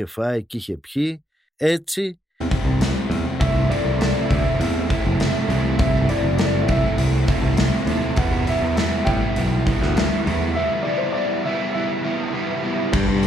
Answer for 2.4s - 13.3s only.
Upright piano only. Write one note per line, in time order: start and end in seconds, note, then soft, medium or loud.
2.40 3.07 G5 medium
3.40 3.68 E5 medium
3.70 3.98 D5 medium
3.99 4.30 D5 medium
4.29 5.15 E5 medium
5.78 6.09 E5 medium
6.09 6.36 D5 medium
6.37 6.69 D5 medium
6.70 7.54 E5 medium
8.18 8.48 F#5 medium
8.47 8.74 E5 medium
8.76 9.07 E5 medium
9.05 9.91 G5 medium
10.54 10.86 E5 medium
10.83 10.99 D5 medium
10.98 11.14 C5 medium
11.12 11.44 D5 medium
11.44 11.71 E5 medium
11.73 12.29 E5 medium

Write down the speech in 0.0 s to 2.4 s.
φάει και είχε πιει, έτσι